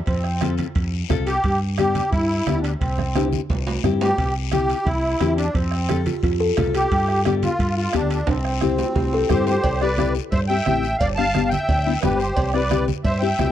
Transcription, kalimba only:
5.89 5.97 G4 medium
6.07 6.23 F4 medium
6.24 6.39 F4 medium
6.40 6.64 A4 medium
8.62 8.79 E4 medium
8.78 8.95 G4 medium
8.96 9.13 G4 medium
9.14 9.31 A4 medium
9.30 9.62 G4 medium

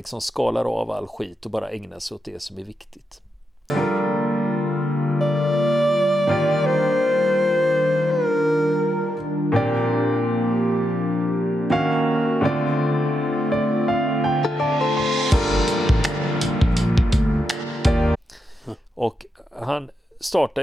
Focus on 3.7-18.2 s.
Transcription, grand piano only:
3.74 6.24 G3 medium
3.74 6.24 D4 medium
3.74 6.25 F4 medium
3.74 6.25 A4 medium
3.78 6.26 A#4 medium
6.27 9.13 D#3 medium
6.27 9.13 A#3 medium
6.27 9.14 F4 medium
6.27 9.14 G4 medium
6.31 9.15 D5 medium
9.52 11.66 A#2 medium
9.52 11.66 A#3 medium
9.52 11.67 C4 medium
9.52 11.67 G4 medium
9.56 11.68 D5 medium
11.70 12.43 D#3 medium
11.70 12.43 A#3 medium
11.70 12.43 C#4 medium
11.70 12.43 F#4 medium
11.70 12.44 F5 medium
12.41 15.27 D3 medium
12.41 15.28 A3 medium
12.41 15.28 C4 medium
12.41 15.29 F4 medium
12.45 13.50 D5 medium
13.52 13.85 D5 medium
13.88 14.21 F5 medium
14.24 14.57 G5 medium
14.60 14.94 A5 medium
14.97 15.30 C6 medium
15.32 16.68 G3 medium
15.32 16.68 D4 medium
15.32 16.68 F4 medium
15.32 16.69 A4 medium
15.32 16.69 A#4 medium
17.85 18.16 D#3 medium
17.85 18.16 A#3 medium
17.85 18.16 F4 medium
17.85 18.16 G4 medium
17.85 18.16 D5 loud

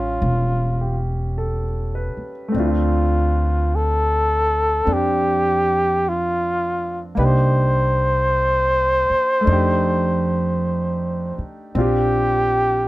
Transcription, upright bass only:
0.00 0.17 A1 medium
0.22 2.12 E1 medium
2.17 muted upright bass stroke soft
2.54 4.83 D2 medium
4.87 7.13 F2 medium
7.17 9.05 C2 medium
9.10 muted upright bass stroke soft
9.47 11.34 F2 medium
11.38 muted upright bass stroke soft
11.75 12.88 A#1 medium

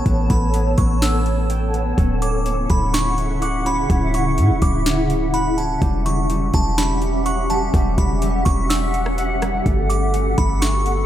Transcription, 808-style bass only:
0.06 0.29 A1 loud
0.30 0.76 A1 loud
0.78 1.94 A1 loud
1.98 2.67 D1 loud
2.70 3.86 D1 loud
3.90 4.39 D1 loud
4.38 4.51 A2 loud
4.50 4.61 D1 loud
4.62 5.78 D1 loud
5.82 6.51 E1 loud
6.54 7.70 E1 loud
7.74 7.97 E1 loud
7.98 8.44 E1 loud
8.46 9.62 E1 loud
9.66 10.35 G1 loud
10.38 11.05 G1 loud

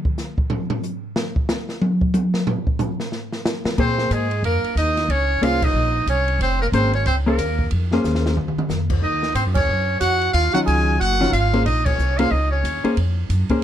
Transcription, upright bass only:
3.65 muted upright bass stroke soft
3.78 4.10 A#2 medium
4.10 4.42 G#2 medium
4.43 4.62 F2 medium
4.63 muted upright bass stroke soft
4.75 5.08 D#2 medium
5.08 5.40 C#2 medium
5.41 5.73 C2 medium
5.73 6.05 A#1 medium
6.06 6.38 C2 medium
6.39 6.71 F1 medium
6.72 7.04 G#1 medium
7.06 7.38 C#2 medium
7.38 7.70 D#2 medium
7.72 8.03 F2 medium
8.04 8.36 D#2 medium
8.37 8.56 C#2 medium
8.56 muted upright bass stroke soft
8.69 9.01 F2 medium
9.02 9.34 D#2 medium
9.35 9.46 G#2 medium
9.46 9.57 F#2 medium
9.58 9.68 D#2 medium
9.69 10.00 F#2 medium
10.01 10.33 F2 medium
10.34 10.52 D#2 medium
10.54 muted upright bass stroke soft
10.67 10.98 C#2 medium
10.99 11.31 F#1 medium
11.32 11.64 G#1 medium
11.65 11.97 A#1 medium
11.98 12.30 C2 medium
12.31 12.63 C#2 medium
12.63 12.82 D#2 medium
12.84 muted upright bass stroke soft
12.97 13.28 F2 medium
13.29 13.48 F#2 medium
13.49 muted upright bass stroke soft

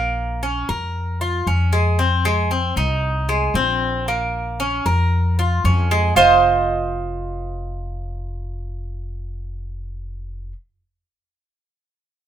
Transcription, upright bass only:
0.00 0.62 A#1 medium
0.69 1.43 F2 medium
1.47 2.71 F2 medium
2.76 3.51 C2 loud
3.54 4.79 A#1 medium
4.86 5.60 F2 medium
5.64 6.11 F2 loud
6.16 10.51 F1 medium

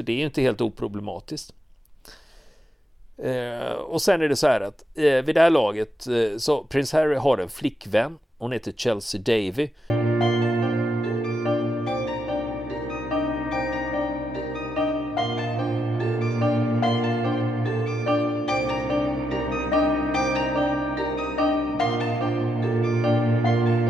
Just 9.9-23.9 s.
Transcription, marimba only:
9.90 10.06 D4 medium
10.21 10.48 A#4 medium
10.63 10.89 D4 medium
11.04 11.31 A4 medium
11.46 11.72 D4 medium
11.87 12.14 C5 medium
12.28 12.55 D4 medium
12.70 12.96 A#4 medium
13.11 13.38 D4 medium
13.52 13.79 C5 medium
13.94 14.20 D4 medium
14.35 14.62 A#4 medium
14.76 15.03 D4 medium
15.18 15.44 A#4 medium
15.59 15.86 D4 medium
16.00 16.27 A4 medium
16.42 16.69 D4 medium
16.83 17.10 A#4 medium
17.24 17.51 D4 medium
17.66 17.93 A4 medium
18.07 18.34 D4 medium
18.49 18.76 C5 medium
18.90 19.17 D4 medium
19.32 19.58 A#4 medium
19.73 20.00 D4 loud
20.14 20.41 C5 medium
20.56 20.82 D4 medium
20.97 21.24 A#4 medium
21.38 21.65 D4 loud
21.80 22.07 A#4 medium
22.21 22.48 D4 medium
22.62 22.89 A4 medium
23.04 23.31 D4 medium
23.45 23.72 A#4 medium

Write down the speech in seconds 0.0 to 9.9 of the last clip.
det är ju inte helt oproblematiskt. Eh, och sen är det så här att vid det här laget så prins Harry har en flickvän. Hon heter Chelsea Davy.